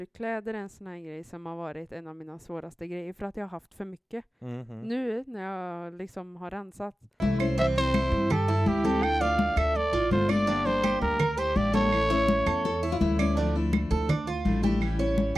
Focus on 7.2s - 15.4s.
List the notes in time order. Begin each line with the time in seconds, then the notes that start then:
Already playing: E4
7.22 C2 E3 A3 C#4 E4, high conga
7.40 A3 C#4 E4 C5, claves
7.58 C3 E3 G3 C4 E4 E5, high conga
7.76 E3 G3 C4 E4 C5, high conga
7.94 E4, high conga, claves
8.12 G2, high conga
8.30 G4 A4, muted steel-string acoustic guitar stroke, high conga, low conga, claves
8.48 E4, high conga
8.66 D2 E3 G3 C4 E4 G4, high conga
8.84 E3 G3 C4 E4 A4, high conga
9.02 D3 A3 D4 F4 G5, high conga, claves
9.20 A3 D4 F4 D5 F5, high conga
9.39 high conga
9.56 D2 A4 E5, high conga, claves
9.75 D5, muted steel-string acoustic guitar stroke, high conga
9.93 A1 F4, high conga
10.11 G1 D3 A3 D4 F4 C5, high conga
10.29 A3 D4 F4 D5, high conga, claves
10.47 D3 G3 A#3 D4 G4, high conga
10.65 G3 A#3 D4 G4 C5, high conga
10.84 G4, high conga, claves
11.01 D2 A#4, high conga
11.19 A#4, muted steel-string acoustic guitar stroke, high conga, low conga, claves
11.38 G4 C5, high conga
11.55 A1 G3 A#3 D4 G4 D5, high conga
11.73 G3 A#3 D4 G4 A4 C#5, high conga
11.92 E3 A3 C#4 E4, high conga, claves
12.10 A3 C#4 E4 C#5, high conga
12.28 high conga
12.46 E2 A4, high conga, claves
12.65 A4, muted steel-string acoustic guitar stroke, high conga
12.83 E4, high conga
12.92 F4
13.01 D2 E3 A3 C#4 E4, high conga
13.19 A3 C#4 E4 D5, high conga, claves
13.37 D3 F3 A3 D4 E4, high conga
13.55 F3 A3 D4 E4, high conga
13.73 high conga, claves
13.91 D2 A4, high conga
14.09 D4, muted steel-string acoustic guitar stroke, high conga, low conga, claves
14.27 F4, high conga
14.45 A1 F3 A3 D4 E4, high conga
14.63 F3 A3 D4 E4 G4, high conga
14.81 E3 G3 C#4 E4, high conga, claves
14.99 G3 C#4 E4 C#5, high conga
15.18 high conga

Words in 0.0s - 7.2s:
Kläder är en sån här grej som har varit en av mina svåraste grejer för att jag har haft för mycket. Mhm. Nu när jag liksom har rensat,